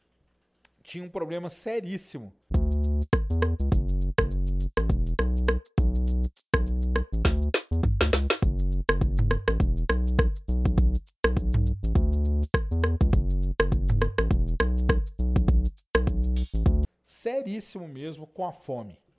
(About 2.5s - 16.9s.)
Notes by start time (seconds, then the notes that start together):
2.54 D2, kick, shaker
2.71 shaker
2.83 shaker
3.02 shaker
3.13 kick, cross-stick, shaker
3.30 E2, shaker
3.42 cross-stick, shaker
3.59 C#2, shaker
3.72 F#1, kick, shaker
3.88 shaker
4.01 shaker
4.18 F#1, kick, cross-stick, shaker
4.31 shaker
4.47 shaker
4.60 shaker
4.77 A1, cross-stick, shaker
4.90 E1, kick, shaker
5.06 shaker
5.19 B1, cross-stick, shaker
5.37 shaker
5.48 cross-stick, shaker
5.65 shaker
5.78 B1, kick, shaker
5.95 shaker
6.07 shaker
6.24 shaker
6.37 shaker
6.54 B1, kick, cross-stick, shaker
6.66 shaker
6.82 shaker
6.96 cross-stick, shaker
7.12 A1, shaker
7.25 D2, kick, snare, shaker
7.42 shaker
7.54 snare
7.71 E2, shaker
7.83 kick, mid tom, shaker
8.01 D2, snare, shaker
8.13 C#2, snare, shaker
8.30 snare, shaker
8.42 F#1, kick, shaker
8.59 shaker
8.72 shaker
8.89 F#1, cross-stick, shaker
9.01 kick, shaker
9.17 mid tom, shaker
9.31 cross-stick, shaker
9.48 A1, cross-stick, shaker
9.60 E1, kick, shaker
9.77 shaker
9.89 B1, cross-stick, shaker
10.07 shaker
10.19 kick, cross-stick, shaker
10.36 shaker
10.48 B1, shaker
10.65 kick, shaker
10.78 kick, shaker
10.94 shaker
11.07 shaker
11.24 B1, cross-stick, shaker
11.37 kick, shaker
11.53 mid tom, shaker
11.66 shaker
11.83 A1, shaker
11.95 D2, kick, shaker
12.12 shaker
12.25 shaker
12.43 shaker
12.54 kick, cross-stick, shaker
12.71 E2, shaker
12.84 cross-stick, shaker
13.01 C#2, kick, shaker
13.13 F#1, kick, shaker
13.30 shaker
13.42 shaker
13.60 F#1, cross-stick, shaker
13.72 kick, shaker
13.88 mid tom, shaker
14.01 cross-stick, shaker
14.18 A1, cross-stick, shaker
14.31 E1, kick, shaker
14.48 shaker
14.60 B1, cross-stick, shaker
14.78 shaker
14.89 kick, cross-stick, shaker
15.06 shaker
15.19 B1, shaker
15.36 kick, shaker
15.48 kick, shaker
15.65 shaker
15.78 shaker
15.95 B1, cross-stick, shaker
16.07 kick, shaker
16.23 shaker
16.36 open hi-hat, shaker
16.54 A1, shaker
16.66 D2, kick, shaker